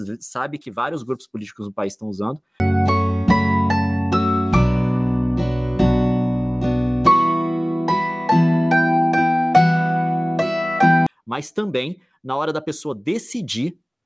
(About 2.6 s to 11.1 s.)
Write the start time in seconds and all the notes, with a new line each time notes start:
Already playing: F#2 C#3 F#3 A3 C#4 F#4 F#5
2.85 F#3 A3 C#4 F#4 C#6
3.28 F#2 C#3 F#3 A3 C#4 F#4 B5
3.70 A5
4.12 F#3 A3 C#4 F#4 E6
4.53 B1 B2 F#3 B3 D4 F#4 D6
5.37 F#3 B3 D4 F#4
5.79 B1 B2 F#3 B3 D4 F#4
6.61 B3 D4 F#4
7.04 E3 G3 B3 E4 F#4 C#6
7.88 G3 B3 E4 F#4 B5
8.29 E3 G3 B3 E4 A5
8.71 G5
9.13 E4 G5
9.18 B3
9.55 E3 G3 B3 E4 F#4 F#5
10.39 G3 B3 E4 F#4 E5
10.80 E3 G3 B3 E4 G5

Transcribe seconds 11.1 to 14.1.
mas também na hora da pessoa decidir